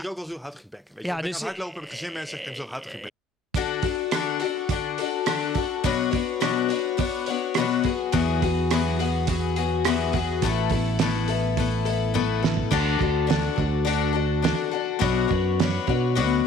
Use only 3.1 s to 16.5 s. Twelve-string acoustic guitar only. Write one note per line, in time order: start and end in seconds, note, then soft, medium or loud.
3.56 3.84 D3 medium
3.56 3.84 D4 medium
3.56 3.82 F#4 medium
3.56 3.81 A4 medium
3.82 4.11 D4 soft
3.82 4.12 F#4 soft
3.82 4.12 A4 soft
4.12 4.41 D3 medium
4.12 4.41 D4 medium
4.12 4.40 F#4 medium
4.12 4.39 A4 medium
4.40 4.70 D4 soft
4.40 4.70 F#4 soft
4.40 4.70 A4 medium
4.70 4.99 D3 medium
4.70 4.99 D4 soft
4.70 4.99 F#4 medium
4.70 4.98 A4 medium
4.99 5.26 D4 soft
4.99 5.26 F#4 soft
4.99 5.27 A4 soft
5.26 5.56 D3 medium
5.26 5.56 D4 medium
5.26 5.56 F#4 medium
5.26 5.53 A4 medium
5.54 5.84 D4 soft
5.54 5.85 F#4 soft
5.54 5.84 A4 medium
5.84 6.13 B2 medium
5.84 6.13 F#3 medium
5.84 6.13 B3 medium
5.84 6.13 D4 medium
5.84 6.10 F#4 medium
5.84 6.10 C#5 medium
6.11 6.40 B3 soft
6.11 6.40 D4 soft
6.11 6.41 F#4 soft
6.11 6.41 C#5 soft
6.40 6.70 B2 medium
6.40 6.70 F#3 medium
6.40 6.70 B3 medium
6.40 6.70 D4 medium
6.40 6.69 F#4 medium
6.40 6.67 C#5 medium
6.69 6.96 B3 soft
6.69 6.98 D4 soft
6.69 6.99 F#4 soft
6.69 6.99 C#5 medium
6.97 7.27 B3 medium
6.97 7.28 D4 medium
6.97 7.28 F#4 medium
6.97 7.26 C#5 medium
7.27 7.56 B3 soft
7.27 7.57 D4 soft
7.27 7.58 F#4 soft
7.27 7.57 C#5 medium
7.57 7.86 B2 medium
7.57 7.86 F#3 medium
7.57 7.86 B3 medium
7.57 7.86 D4 medium
7.57 7.85 F#4 medium
7.57 7.84 C#5 medium
7.85 8.12 F#3 soft
7.85 8.12 B3 soft
7.85 8.13 F#4 soft
7.85 8.13 G#4 medium
8.12 8.42 E2 medium
8.12 8.43 E3 medium
8.12 8.43 F#3 medium
8.12 8.43 B3 medium
8.12 8.42 F#4 medium
8.12 8.41 G#4 medium
8.42 8.71 F#3 soft
8.42 8.72 B3 soft
8.42 8.72 F#4 soft
8.42 8.72 G#4 medium
8.71 9.00 E2 medium
8.71 9.01 E3 medium
8.71 9.01 F#3 medium
8.71 9.00 B3 medium
8.71 8.99 F#4 medium
8.71 8.98 G#4 medium
8.99 9.26 F#3 soft
8.99 9.27 B3 soft
8.99 9.28 F#4 soft
8.99 9.29 G#4 medium
9.27 9.57 F#3 medium
9.27 9.57 B3 medium
9.27 9.56 F#4 medium
9.27 9.55 G#4 medium
9.56 9.85 F#3 soft
9.56 9.86 B3 soft
9.56 9.87 F#4 soft
9.56 9.86 G#4 soft
9.86 10.15 E2 medium
9.86 10.15 E3 medium
9.86 10.15 F#3 medium
9.86 10.14 B3 medium
9.86 10.13 F#4 medium
9.86 10.12 G#4 medium
10.13 10.43 F#3 soft
10.13 10.43 B3 soft
10.13 10.44 F#4 medium
10.13 10.43 G#4 soft
10.43 10.73 A2 medium
10.43 10.72 A3 medium
10.43 10.73 B3 medium
10.43 10.72 E4 medium
10.43 10.71 A4 medium
10.72 11.00 B3 soft
10.72 11.01 E4 soft
10.72 11.01 A4 soft
11.00 11.29 A2 medium
11.00 11.30 A3 medium
11.00 11.30 B3 medium
11.00 11.29 E4 medium
11.00 11.27 A4 medium
11.29 11.58 B3 soft
11.29 11.59 E4 soft
11.29 11.58 A4 medium
11.58 11.87 A3 medium
11.58 11.88 B3 medium
11.58 11.86 E4 medium
11.58 11.84 A4 medium
11.85 12.14 B3 soft
11.85 12.14 E4 soft
11.85 12.14 A4 medium
12.14 12.44 A2 medium
12.14 12.44 A3 medium
12.14 12.44 B3 medium
12.14 12.43 E4 medium
12.14 12.41 A4 medium
12.42 12.71 B3 soft
12.42 12.72 E4 soft
12.42 12.72 A4 soft
12.71 13.01 D3 medium
12.71 13.01 D4 medium
12.71 13.00 F#4 medium
12.71 12.98 A4 medium
12.99 13.27 D4 soft
12.99 13.28 F#4 soft
12.99 13.29 A4 medium
13.27 13.58 D3 medium
13.27 13.58 D4 medium
13.27 13.57 F#4 medium
13.27 13.55 A4 medium
13.56 13.85 D4 soft
13.56 13.85 F#4 soft
13.56 13.86 A4 soft
13.85 14.15 D3 medium
13.85 14.15 D4 medium
13.85 14.13 F#4 medium
13.85 14.12 A4 medium
14.13 14.42 D4 soft
14.13 14.43 F#4 soft
14.13 14.43 A4 medium
14.42 14.73 D3 medium
14.42 14.73 D4 medium
14.42 14.72 F#4 medium
14.42 14.70 A4 medium
14.71 15.00 D4 soft
14.71 15.00 F#4 medium
14.71 15.01 A4 medium
14.99 15.29 B2 medium
14.99 15.30 F#3 medium
14.99 15.31 B3 medium
14.99 15.30 D4 medium
14.99 15.28 F#4 medium
14.99 15.27 C#5 medium
15.28 15.58 B3 soft
15.28 15.60 D4 soft
15.28 15.59 F#4 medium
15.28 15.58 C#5 medium
15.60 15.88 B3 medium
15.60 15.88 D4 medium
15.60 15.88 F#4 medium
15.60 15.86 C#5 medium
15.87 16.15 B3 soft
15.87 16.16 D4 medium
15.87 16.16 F#4 soft
15.87 16.16 C#5 medium
16.15 16.45 B2 medium
16.15 16.45 F#3 medium
16.15 16.46 B3 medium
16.15 16.46 D4 medium
16.15 16.45 F#4 medium
16.15 16.44 C#5 medium